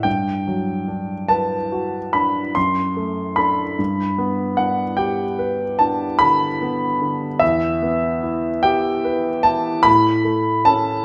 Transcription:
\new Staff \with { instrumentName = "Grand piano" } { \time 9/8 \key g \lydian \tempo 4. = 49 << { g''4. a''4 b''8 c'''4 b''8~ | b''4 fis''8 g''4 a''8 b''4. | e''4. g''4 a''8 b''4 a''8 | } \\ { g,8 fis8 d'8 b'8 fis'8 d'8 fis,8 a8 <d' a'>8 | g,8 b8 d'8 g'8 b'8 d'8 d8 b8 d8 | e,8 b8 e'8 g'8 b'8 e'8 a,8 a8 <cis' a'>8 | } >> }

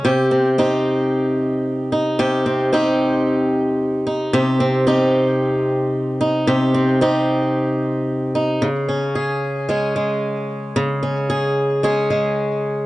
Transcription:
\new Staff \with { instrumentName = "Steel-string acoustic guitar" } { \time 4/4 \key c \phrygian \tempo 4 = 112 <c g'>8 c'8 <c' ees' g'>2~ <c' ees' g'>8 ees'8 | <c g'>8 c'8 <c' ees' g'>2~ <c' ees' g'>8 ees'8 | <c g'>8 c'8 <c' ees' g'>2~ <c' ees' g'>8 ees'8 | <c g'>8 c'8 <c' ees' g'>2~ <c' ees' g'>8 ees'8 |
des8 des'8 aes'4 <aes des' aes'>8 aes4. | des8 des'8 aes'4 <aes des' aes'>8 aes4. | }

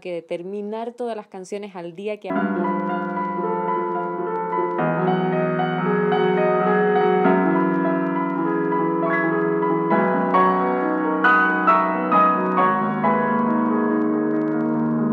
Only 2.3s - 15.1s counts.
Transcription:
<<
  \new Staff \with { instrumentName = "Grand piano" } { \time 3/4 \key b \major \tempo 4 = 69 << { r2. | r2. | r2 <e'' cis''' gis''' b'''>4 | <b' e'' gis'' b''>8 <cis'' fis'' ais'' cis'''>4 <fis'' b'' dis''' fis'''>8 <e'' ais'' cis''' e'''>8 <dis'' gis'' b'' dis'''>8 |
<cis'' fis'' ais'' cis'''>8 <b' e'' gis'' b''>2 r8 | } \\ { \tuplet 3/2 { f''8 b''8 f''8 b''8 a'8 b''8 f''8 a'8 b''8 } | \tuplet 3/2 { dis''8 fis''8 dis''8 fis''8 gis'8 fis''8 dis''8 gis'8 fis''8 } | \tuplet 3/2 { e''8 b''8 e''8 b''8 gis'8 b''8~ b''8 gis'8 b''8 } | r2. |
r2. | } >> }
  \new Staff \with { instrumentName = "Grand piano" } { \clef bass \time 3/4 \key b \major g,16 f8 r8 f8 f8 f8 f16 | e,16 fis8 r8 fis8 fis8 fis8 fis16 | fis,16 e8 r8 e8 e8 e8 e16 | b,,16 fis,16 fis16 b16 dis'16 ais'16 dis'16 ais'16 dis'16 b16 fis,16 fis16 |
gis,,16 dis,16 gis16 ais16 dis'16 gis'16 dis'16 gis'16 dis'16 ais16 dis,16 gis16 | }
>>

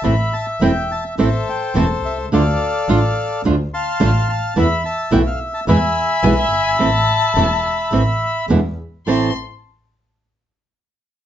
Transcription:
<<
  \new Staff \with { instrumentName = "Violin" } { \time 4/4 \key a \minor \tempo 4 = 107 r1 | r1 | r2. gis''16 e''8 gis''16 | a''2 r2 |
c'''8 r2. r8 | }
  \new Staff \with { instrumentName = "Bandoneon" } { \time 4/4 \key a \minor << { b''8 a''8 g''8 a''8 e''8 g''8 a''8 e''8 | f''2 r8 c'''4 a''8 | b''8 a''8 g''16 f''8 a''16 b''2~ | b''2. r4 |
a''8 r2. r8 | } \\ { e''2 <a' c''>2 | <a' d''>2 r8 <f'' a''>4. | e''2 <e'' gis''>2~ | <e'' gis''>2. r4 |
r1 | } >> }
  \new Staff \with { instrumentName = "Nylon-string guitar" } { \time 4/4 \key a \minor <e a c' e'>8 r8 <e a c' e'>8 r8 <e a c' e'>8 r8 <e a c' e'>8 r8 | <d a d' f'>8 r8 <d a d' f'>8 r8 <d a d' f'>8 r8 <d a d' f'>8 r8 | <e a b e'>8 r8 <e a b e'>8 r8 <b, e gis b e'>8 r8 <b, e gis b e'>8 r8 | <e a c' e'>8 r8 <e a c' e'>8 r8 <e a c' e'>8 r8 <b, d gis b e'>8 r8 |
<a, e a c' e'>8 r2. r8 | }
  \new Staff \with { instrumentName = "Double bass" } { \clef bass \time 4/4 \key a \minor a,,8 r8 e,,8 r8 a,,8 r8 e,,8 c,8 | d,8 r8 a,,8 r8 d,8 r8 a,,8 r8 | e,8 r8 b,,8 r8 e,8 r8 b,,8 g,,8 | a,,8 r8 e,,8 r8 a,,8 r8 e,8 r8 |
a,,8 r2. r8 | }
>>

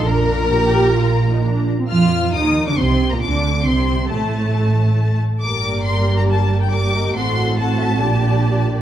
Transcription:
<<
  \new Staff \with { instrumentName = "Violin section" } { \time 4/4 \key bes \major \tempo 4 = 137 bes''2.~ bes''8 r8 | f'''4 ees'''8. d'''16 c'''8. bes''16 d'''4 | c'''4 a''2~ a''8 r8 | d'''4 c'''8. bes''16 a''8. g''16 d'''4 |
c'''4 a''2~ a''8 r8 | }
  \new Staff \with { instrumentName = "Violin section" } { \time 4/4 \key bes \major << { bes'2. r4 | f'4 ees'8. d'16 c'8. bes16 d'4 | c'4 a2~ a8 r8 | d''2. d''8 ees''8 |
fis''4 fis''8 e''8 d''2 | } \\ { r1 | r1 | r1 | bes'2. bes'4 |
a'4 a'4 g'2 | } >> }
  \new Staff \with { instrumentName = "Viola section" } { \time 4/4 \key bes \major <d' bes'>4 g'4 f'8. ees'16 d'8. c'16 | f'4 ees'8. d'16 c'8. bes16 d'4 | c'4 a2~ a8 r8 | <bes g'>2. <bes g'>4 |
<c' fis'>4 <c' fis'>4 <d' g'>2 | }
  \new Staff \with { instrumentName = "Cello section" } { \clef bass \time 4/4 \key bes \major bes,2.~ bes,8 r8 | f4 ees8. d16 c8. bes,16 d4 | c4 a,2~ a,8 r8 | g,1 |
a,2 bes,2 | }
  \new Staff \with { instrumentName = "Double bass section" } { \clef bass \time 4/4 \key bes \major bes,,2.~ bes,,8 r8 | f,4 ees,8. r16 c,8. r16 d,4 | c,4 a,,2~ a,,8 r8 | g,,1 |
a,,2 bes,,2 | }
>>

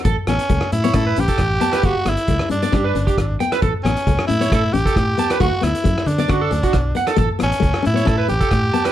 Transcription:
<<
  \new Staff \with { instrumentName = "Clean electric guitar" } { \time 4/4 \key a \mixolydian \tempo 4 = 135 a'16 r4. cis''16 a'16 b'16 r16 a'16 r8 a''16 b'16 | g'16 r4. d''16 g'16 b'16 r16 g'16 r8 g''16 b'16 | a'16 r4. cis''16 a'16 r8 a'16 r8 a''16 b'16 | fis'16 r4. d''16 fis'16 a'16 r16 fis'16 r8 fis''16 a'16 |
a'16 r4. cis''16 a'16 b'16 r16 a'16 r8 a''16 b'16 | }
  \new Staff \with { instrumentName = "Tenor saxophone" } { \time 4/4 \key a \mixolydian r8 cis'4 e'4 g'4. | fis'8 e'4 d'2 r8 | r8 cis'4 e'4 g'4. | fis'8 e'4 d'2 r8 |
r8 cis'4 e'4 g'4. | }
  \new Staff \with { instrumentName = "Steel-string acoustic guitar" } { \time 4/4 \key a \mixolydian r8 b8 a8 cis'16 b16 cis'8 cis'8 r8 b8 | a8 b8 a8 cis'16 b16 cis'8 cis'8 r8 b8 | a8 b8 a8 cis'16 b16 cis'8 cis'8 r8 b8 | a8 b8 a8 cis'16 b16 cis'8 cis'8 r8 b8 |
a8 b8 a8 cis'16 b16 cis'8 cis'8 r8 b8 | }
  \new Staff \with { instrumentName = "Fingered electric bass" } { \clef bass \time 4/4 \key a \mixolydian a,,16 r16 a,,16 r16 cis,16 r16 a,8 a,8 a,,16 r16 a,,8 r8 | g,,16 r16 g,,16 r16 cis,16 r16 g,8 g,8 g,,16 r16 gis,,8 r8 | a,,16 r16 a,,16 r16 cis,16 r16 a,8 a,8 a,,16 r16 a,8 r8 | d,16 r16 d,16 r16 fis,16 r16 d8 d8 d,16 r16 b,,8 r8 |
a,,16 r16 a,,16 r16 cis,16 r16 a,8 a,8 a,,16 r16 a,8 r8 | }
  \new DrumStaff \with { instrumentName = "Drums" } \drummode { \time 4/4 <hh bd>8 <hh ss>16 hh16 <hh bd>16 ss16 hh16 hh16 <hh bd ss>8 hh16 <hh bd>16 <hh bd ss>8 hh16 <hh ss>16 | <hh bd>8 <hh ss>16 hh16 <hh bd>16 ss16 hh16 hh16 <hh bd ss>8 hh16 <hh bd>16 <hh bd ss>8 hh16 <hh ss>16 | <hh bd>8 <hh ss>16 hh16 <hh bd>16 ss16 hh16 hh16 <hh bd ss>8 hh16 <hh bd>16 <hh bd ss>8 hh16 <hh ss>16 | <hh bd>8 <hh ss>16 hh16 <hh bd>16 ss16 hh16 hh16 <hh bd ss>8 hh16 <hh bd>16 <hh bd ss>8 hh16 <hh ss>16 |
<hh bd>8 <hh ss>16 hh16 <hh bd>16 ss16 hh16 hh16 <hh bd ss>8 hh16 <hh bd>16 <hh bd ss>8 hh16 <hh ss>16 | }
>>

